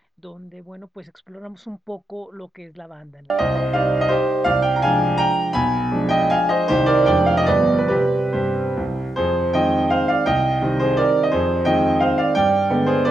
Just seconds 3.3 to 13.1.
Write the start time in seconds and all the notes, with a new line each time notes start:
3.39 C2 C5 D#5
3.55 C5 D#5
3.73 G3 D#4 D5 F5
4.01 D#5
4.09 G4 C5
4.44 C2 D5 F5
4.62 G5
4.76 A#5
4.82 F3 G#3 D4 F5 G#5
5.18 G5 A#5
5.53 B1 G#5 B5
5.91 F3 G#3 D4
6.09 D#5 G5
6.30 F5 G#5
6.49 C5 D#5
6.68 C2 D#3 G3 D#4 G4 C5
6.86 A#4 D5
7.06 F1 F3 G#3 D4 D5 G5
7.26 F5
7.37 D#5
7.46 G1 F3 G3 B3 B4 D5
7.78 B4
7.88 C3 G3 C4 G4 B4
8.33 G2 G4 C5
8.77 C2
9.16 F2 G#4 C5
9.53 D#3 G#3 C4 D#5 G5
9.90 C5 F5
10.08 D5 F5
10.26 C2 D#5 G5
10.62 D#3 G3 C4
10.80 G#4 C5
10.97 A#4 D5
11.23 D#5
11.32 F2 G#4 C5
11.65 D#3 G#3 C4 D#5 G5
12.00 C5 F5
12.18 D5 F5
12.35 G2 D5 G5
12.69 D3 G#3 B3
12.86 G#4 C5
13.05 B4 D5